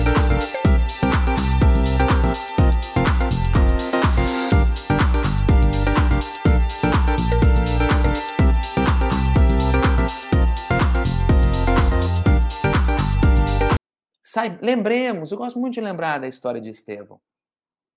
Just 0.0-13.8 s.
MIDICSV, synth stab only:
0, 0, Header, 1, 2, 480
1, 0, Start_track
1, 0, Key_signature, -2, "minor"
1, 0, Tempo, 483871
1, 643, Time_signature, 4, 2, 24, 8
1, 13657, End_track
2, 0, Start_track
2, 0, Title_t, "Synth stab"
2, 0, Program_c, 0, 62
2, 59, Note_on_c, 0, 62, 88
2, 59, Note_on_c, 0, 69, 77
2, 59, Note_on_c, 0, 70, 82
2, 59, Note_on_c, 0, 79, 100
2, 266, Note_off_c, 0, 62, 0
2, 266, Note_off_c, 0, 69, 0
2, 266, Note_off_c, 0, 70, 0
2, 266, Note_off_c, 0, 79, 0
2, 299, Note_on_c, 0, 62, 78
2, 299, Note_on_c, 0, 69, 67
2, 299, Note_on_c, 0, 70, 69
2, 299, Note_on_c, 0, 77, 81
2, 441, Note_off_c, 0, 62, 0
2, 441, Note_off_c, 0, 69, 0
2, 441, Note_off_c, 0, 70, 0
2, 441, Note_off_c, 0, 77, 0
2, 642, Note_on_c, 0, 60, 96
2, 642, Note_on_c, 0, 67, 89
2, 642, Note_on_c, 0, 70, 88
2, 642, Note_on_c, 0, 76, 101
2, 752, Note_off_c, 0, 60, 0
2, 752, Note_off_c, 0, 67, 0
2, 752, Note_off_c, 0, 70, 0
2, 752, Note_off_c, 0, 76, 0
2, 1020, Note_on_c, 0, 60, 95
2, 1020, Note_on_c, 0, 67, 88
2, 1020, Note_on_c, 0, 70, 90
2, 1020, Note_on_c, 0, 79, 106
2, 1102, Note_off_c, 0, 60, 0
2, 1102, Note_off_c, 0, 67, 0
2, 1102, Note_off_c, 0, 70, 0
2, 1102, Note_off_c, 0, 79, 0
2, 1260, Note_on_c, 0, 60, 84
2, 1260, Note_on_c, 0, 67, 75
2, 1260, Note_on_c, 0, 70, 79
2, 1260, Note_on_c, 0, 79, 94
2, 1342, Note_off_c, 0, 60, 0
2, 1342, Note_off_c, 0, 67, 0
2, 1342, Note_off_c, 0, 70, 0
2, 1342, Note_off_c, 0, 79, 0
2, 1602, Note_on_c, 0, 76, 84
2, 1603, Note_on_c, 0, 60, 73
2, 1603, Note_on_c, 0, 67, 70
2, 1603, Note_on_c, 0, 70, 72
2, 1947, Note_off_c, 0, 60, 0
2, 1947, Note_off_c, 0, 67, 0
2, 1947, Note_off_c, 0, 70, 0
2, 1947, Note_off_c, 0, 76, 0
2, 1980, Note_on_c, 0, 60, 87
2, 1980, Note_on_c, 0, 67, 80
2, 1980, Note_on_c, 0, 70, 82
2, 1980, Note_on_c, 0, 79, 101
2, 2187, Note_off_c, 0, 60, 0
2, 2187, Note_off_c, 0, 67, 0
2, 2187, Note_off_c, 0, 70, 0
2, 2187, Note_off_c, 0, 79, 0
2, 2219, Note_on_c, 0, 60, 79
2, 2219, Note_on_c, 0, 67, 67
2, 2219, Note_on_c, 0, 70, 73
2, 2219, Note_on_c, 0, 76, 85
2, 2310, Note_off_c, 0, 60, 0
2, 2310, Note_off_c, 0, 67, 0
2, 2310, Note_off_c, 0, 70, 0
2, 2310, Note_off_c, 0, 76, 0
2, 2563, Note_on_c, 0, 60, 96
2, 2563, Note_on_c, 0, 65, 93
2, 2563, Note_on_c, 0, 70, 90
2, 2563, Note_on_c, 0, 75, 106
2, 2673, Note_off_c, 0, 60, 0
2, 2673, Note_off_c, 0, 65, 0
2, 2673, Note_off_c, 0, 70, 0
2, 2673, Note_off_c, 0, 75, 0
2, 2940, Note_on_c, 0, 60, 97
2, 2940, Note_on_c, 0, 65, 87
2, 2940, Note_on_c, 0, 70, 89
2, 2940, Note_on_c, 0, 77, 108
2, 3022, Note_off_c, 0, 60, 0
2, 3022, Note_off_c, 0, 65, 0
2, 3022, Note_off_c, 0, 70, 0
2, 3022, Note_off_c, 0, 77, 0
2, 3179, Note_on_c, 0, 77, 91
2, 3180, Note_on_c, 0, 60, 83
2, 3180, Note_on_c, 0, 65, 78
2, 3180, Note_on_c, 0, 70, 75
2, 3262, Note_off_c, 0, 60, 0
2, 3262, Note_off_c, 0, 65, 0
2, 3262, Note_off_c, 0, 70, 0
2, 3262, Note_off_c, 0, 77, 0
2, 3523, Note_on_c, 0, 60, 76
2, 3523, Note_on_c, 0, 65, 73
2, 3523, Note_on_c, 0, 70, 68
2, 3523, Note_on_c, 0, 75, 83
2, 3867, Note_off_c, 0, 60, 0
2, 3867, Note_off_c, 0, 65, 0
2, 3867, Note_off_c, 0, 70, 0
2, 3867, Note_off_c, 0, 75, 0
2, 3899, Note_on_c, 0, 60, 96
2, 3899, Note_on_c, 0, 65, 90
2, 3899, Note_on_c, 0, 70, 86
2, 3899, Note_on_c, 0, 75, 105
2, 3982, Note_off_c, 0, 60, 0
2, 3982, Note_off_c, 0, 65, 0
2, 3982, Note_off_c, 0, 70, 0
2, 3982, Note_off_c, 0, 75, 0
2, 4140, Note_on_c, 0, 60, 91
2, 4140, Note_on_c, 0, 65, 81
2, 4140, Note_on_c, 0, 70, 78
2, 4140, Note_on_c, 0, 77, 101
2, 4458, Note_off_c, 0, 60, 0
2, 4458, Note_off_c, 0, 65, 0
2, 4458, Note_off_c, 0, 70, 0
2, 4458, Note_off_c, 0, 77, 0
2, 4482, Note_on_c, 0, 62, 90
2, 4482, Note_on_c, 0, 67, 85
2, 4482, Note_on_c, 0, 70, 92
2, 4482, Note_on_c, 0, 77, 103
2, 4592, Note_off_c, 0, 62, 0
2, 4592, Note_off_c, 0, 67, 0
2, 4592, Note_off_c, 0, 70, 0
2, 4592, Note_off_c, 0, 77, 0
2, 4859, Note_on_c, 0, 62, 95
2, 4859, Note_on_c, 0, 79, 106
2, 4860, Note_on_c, 0, 67, 89
2, 4860, Note_on_c, 0, 70, 88
2, 4942, Note_off_c, 0, 62, 0
2, 4942, Note_off_c, 0, 67, 0
2, 4942, Note_off_c, 0, 70, 0
2, 4942, Note_off_c, 0, 79, 0
2, 5099, Note_on_c, 0, 62, 86
2, 5100, Note_on_c, 0, 67, 76
2, 5100, Note_on_c, 0, 70, 77
2, 5100, Note_on_c, 0, 79, 94
2, 5182, Note_off_c, 0, 62, 0
2, 5182, Note_off_c, 0, 67, 0
2, 5182, Note_off_c, 0, 70, 0
2, 5182, Note_off_c, 0, 79, 0
2, 5442, Note_on_c, 0, 62, 73
2, 5442, Note_on_c, 0, 67, 70
2, 5442, Note_on_c, 0, 77, 84
2, 5443, Note_on_c, 0, 70, 69
2, 5786, Note_off_c, 0, 62, 0
2, 5787, Note_off_c, 0, 67, 0
2, 5787, Note_off_c, 0, 70, 0
2, 5787, Note_off_c, 0, 77, 0
2, 5819, Note_on_c, 0, 62, 88
2, 5819, Note_on_c, 0, 79, 102
2, 5820, Note_on_c, 0, 67, 79
2, 5820, Note_on_c, 0, 70, 79
2, 6026, Note_off_c, 0, 79, 0
2, 6027, Note_off_c, 0, 62, 0
2, 6027, Note_off_c, 0, 67, 0
2, 6027, Note_off_c, 0, 70, 0
2, 6059, Note_on_c, 0, 67, 72
2, 6059, Note_on_c, 0, 70, 68
2, 6059, Note_on_c, 0, 77, 81
2, 6060, Note_on_c, 0, 62, 78
2, 6150, Note_off_c, 0, 62, 0
2, 6150, Note_off_c, 0, 67, 0
2, 6150, Note_off_c, 0, 70, 0
2, 6150, Note_off_c, 0, 77, 0
2, 6402, Note_on_c, 0, 62, 96
2, 6402, Note_on_c, 0, 69, 84
2, 6402, Note_on_c, 0, 70, 85
2, 6402, Note_on_c, 0, 77, 109
2, 6512, Note_off_c, 0, 62, 0
2, 6512, Note_off_c, 0, 69, 0
2, 6512, Note_off_c, 0, 70, 0
2, 6512, Note_off_c, 0, 77, 0
2, 6780, Note_on_c, 0, 62, 97
2, 6780, Note_on_c, 0, 69, 92
2, 6780, Note_on_c, 0, 70, 86
2, 6780, Note_on_c, 0, 79, 108
2, 6862, Note_off_c, 0, 62, 0
2, 6862, Note_off_c, 0, 69, 0
2, 6862, Note_off_c, 0, 70, 0
2, 6862, Note_off_c, 0, 79, 0
2, 7019, Note_on_c, 0, 62, 84
2, 7019, Note_on_c, 0, 69, 78
2, 7020, Note_on_c, 0, 70, 76
2, 7020, Note_on_c, 0, 79, 90
2, 7102, Note_off_c, 0, 62, 0
2, 7102, Note_off_c, 0, 69, 0
2, 7102, Note_off_c, 0, 70, 0
2, 7102, Note_off_c, 0, 79, 0
2, 7362, Note_on_c, 0, 69, 68
2, 7362, Note_on_c, 0, 70, 70
2, 7363, Note_on_c, 0, 62, 71
2, 7363, Note_on_c, 0, 77, 84
2, 7707, Note_off_c, 0, 62, 0
2, 7707, Note_off_c, 0, 69, 0
2, 7707, Note_off_c, 0, 70, 0
2, 7707, Note_off_c, 0, 77, 0
2, 7739, Note_on_c, 0, 62, 87
2, 7739, Note_on_c, 0, 69, 84
2, 7739, Note_on_c, 0, 70, 77
2, 7739, Note_on_c, 0, 79, 101
2, 7947, Note_off_c, 0, 62, 0
2, 7947, Note_off_c, 0, 69, 0
2, 7947, Note_off_c, 0, 70, 0
2, 7947, Note_off_c, 0, 79, 0
2, 7979, Note_on_c, 0, 62, 76
2, 7979, Note_on_c, 0, 69, 68
2, 7979, Note_on_c, 0, 70, 68
2, 7979, Note_on_c, 0, 77, 85
2, 8121, Note_off_c, 0, 62, 0
2, 8121, Note_off_c, 0, 69, 0
2, 8121, Note_off_c, 0, 70, 0
2, 8121, Note_off_c, 0, 77, 0
2, 8322, Note_on_c, 0, 60, 100
2, 8322, Note_on_c, 0, 70, 88
2, 8322, Note_on_c, 0, 76, 108
2, 8323, Note_on_c, 0, 67, 91
2, 8432, Note_off_c, 0, 60, 0
2, 8432, Note_off_c, 0, 70, 0
2, 8432, Note_off_c, 0, 76, 0
2, 8433, Note_off_c, 0, 67, 0
2, 8699, Note_on_c, 0, 60, 95
2, 8699, Note_on_c, 0, 70, 88
2, 8699, Note_on_c, 0, 79, 105
2, 8700, Note_on_c, 0, 67, 91
2, 8782, Note_off_c, 0, 60, 0
2, 8782, Note_off_c, 0, 67, 0
2, 8782, Note_off_c, 0, 70, 0
2, 8782, Note_off_c, 0, 79, 0
2, 8939, Note_on_c, 0, 60, 86
2, 8939, Note_on_c, 0, 67, 78
2, 8939, Note_on_c, 0, 70, 76
2, 8939, Note_on_c, 0, 79, 89
2, 9022, Note_off_c, 0, 60, 0
2, 9022, Note_off_c, 0, 67, 0
2, 9022, Note_off_c, 0, 70, 0
2, 9022, Note_off_c, 0, 79, 0
2, 9282, Note_on_c, 0, 60, 77
2, 9282, Note_on_c, 0, 67, 70
2, 9282, Note_on_c, 0, 70, 72
2, 9282, Note_on_c, 0, 76, 85
2, 9626, Note_off_c, 0, 60, 0
2, 9626, Note_off_c, 0, 67, 0
2, 9626, Note_off_c, 0, 70, 0
2, 9626, Note_off_c, 0, 76, 0
2, 9659, Note_on_c, 0, 79, 97
2, 9660, Note_on_c, 0, 60, 89
2, 9660, Note_on_c, 0, 67, 82
2, 9660, Note_on_c, 0, 70, 82
2, 9867, Note_off_c, 0, 60, 0
2, 9867, Note_off_c, 0, 67, 0
2, 9867, Note_off_c, 0, 70, 0
2, 9867, Note_off_c, 0, 79, 0
2, 9900, Note_on_c, 0, 60, 76
2, 9900, Note_on_c, 0, 67, 70
2, 9900, Note_on_c, 0, 70, 69
2, 9900, Note_on_c, 0, 76, 84
2, 9990, Note_off_c, 0, 60, 0
2, 9990, Note_off_c, 0, 67, 0
2, 9990, Note_off_c, 0, 70, 0
2, 9990, Note_off_c, 0, 76, 0
2, 10242, Note_on_c, 0, 60, 95
2, 10242, Note_on_c, 0, 65, 90
2, 10242, Note_on_c, 0, 70, 84
2, 10242, Note_on_c, 0, 75, 107
2, 10352, Note_off_c, 0, 60, 0
2, 10352, Note_off_c, 0, 70, 0
2, 10352, Note_off_c, 0, 75, 0
2, 10353, Note_off_c, 0, 65, 0
2, 10620, Note_on_c, 0, 60, 92
2, 10620, Note_on_c, 0, 65, 92
2, 10620, Note_on_c, 0, 70, 85
2, 10620, Note_on_c, 0, 77, 111
2, 10702, Note_off_c, 0, 60, 0
2, 10702, Note_off_c, 0, 65, 0
2, 10702, Note_off_c, 0, 70, 0
2, 10702, Note_off_c, 0, 77, 0
2, 10860, Note_on_c, 0, 60, 85
2, 10860, Note_on_c, 0, 65, 81
2, 10860, Note_on_c, 0, 70, 78
2, 10860, Note_on_c, 0, 77, 94
2, 10942, Note_off_c, 0, 60, 0
2, 10942, Note_off_c, 0, 65, 0
2, 10942, Note_off_c, 0, 77, 0
2, 10943, Note_off_c, 0, 70, 0
2, 11203, Note_on_c, 0, 60, 75
2, 11203, Note_on_c, 0, 65, 69
2, 11203, Note_on_c, 0, 70, 68
2, 11203, Note_on_c, 0, 75, 85
2, 11547, Note_off_c, 0, 60, 0
2, 11547, Note_off_c, 0, 65, 0
2, 11547, Note_off_c, 0, 70, 0
2, 11547, Note_off_c, 0, 75, 0
2, 11580, Note_on_c, 0, 60, 87
2, 11580, Note_on_c, 0, 65, 77
2, 11580, Note_on_c, 0, 70, 81
2, 11580, Note_on_c, 0, 77, 95
2, 11787, Note_off_c, 0, 60, 0
2, 11787, Note_off_c, 0, 65, 0
2, 11787, Note_off_c, 0, 70, 0
2, 11787, Note_off_c, 0, 77, 0
2, 11820, Note_on_c, 0, 60, 74
2, 11820, Note_on_c, 0, 65, 69
2, 11820, Note_on_c, 0, 70, 66
2, 11820, Note_on_c, 0, 75, 78
2, 11961, Note_off_c, 0, 60, 0
2, 11962, Note_off_c, 0, 65, 0
2, 11962, Note_off_c, 0, 70, 0
2, 11962, Note_off_c, 0, 75, 0
2, 12163, Note_on_c, 0, 62, 94
2, 12163, Note_on_c, 0, 67, 87
2, 12163, Note_on_c, 0, 70, 90
2, 12163, Note_on_c, 0, 77, 107
2, 12273, Note_off_c, 0, 62, 0
2, 12273, Note_off_c, 0, 67, 0
2, 12273, Note_off_c, 0, 70, 0
2, 12273, Note_off_c, 0, 77, 0
2, 12539, Note_on_c, 0, 62, 97
2, 12539, Note_on_c, 0, 67, 90
2, 12540, Note_on_c, 0, 70, 94
2, 12540, Note_on_c, 0, 79, 106
2, 12622, Note_off_c, 0, 62, 0
2, 12622, Note_off_c, 0, 67, 0
2, 12622, Note_off_c, 0, 70, 0
2, 12622, Note_off_c, 0, 79, 0
2, 12779, Note_on_c, 0, 79, 93
2, 12780, Note_on_c, 0, 62, 87
2, 12780, Note_on_c, 0, 67, 74
2, 12780, Note_on_c, 0, 70, 76
2, 12862, Note_off_c, 0, 62, 0
2, 12862, Note_off_c, 0, 67, 0
2, 12862, Note_off_c, 0, 70, 0
2, 12862, Note_off_c, 0, 79, 0
2, 13122, Note_on_c, 0, 62, 74
2, 13122, Note_on_c, 0, 67, 69
2, 13122, Note_on_c, 0, 70, 69
2, 13122, Note_on_c, 0, 77, 82
2, 13467, Note_off_c, 0, 62, 0
2, 13467, Note_off_c, 0, 67, 0
2, 13467, Note_off_c, 0, 70, 0
2, 13467, Note_off_c, 0, 77, 0
2, 13499, Note_on_c, 0, 62, 91
2, 13499, Note_on_c, 0, 67, 81
2, 13499, Note_on_c, 0, 70, 82
2, 13499, Note_on_c, 0, 79, 99
2, 13657, Note_off_c, 0, 62, 0
2, 13657, Note_off_c, 0, 67, 0
2, 13657, Note_off_c, 0, 70, 0
2, 13657, Note_off_c, 0, 79, 0
2, 13657, End_track
0, 0, End_of_file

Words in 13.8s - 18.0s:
Sai, lembremos, eu gosto muito de lembrar da história de Estevão.